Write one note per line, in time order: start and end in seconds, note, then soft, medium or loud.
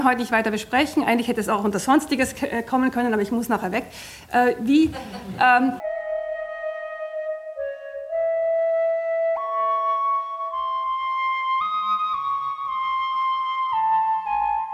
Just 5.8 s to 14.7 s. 5.82 7.26 D#5 medium
7.56 7.92 C#5 soft
8.10 9.38 E5 medium
9.36 10.50 C#6 medium
10.52 11.62 C6 medium
11.61 12.15 D#6 medium
12.14 12.69 C#6 medium
12.68 13.74 C6 medium
13.72 14.28 A5 medium
14.26 14.55 G#5 medium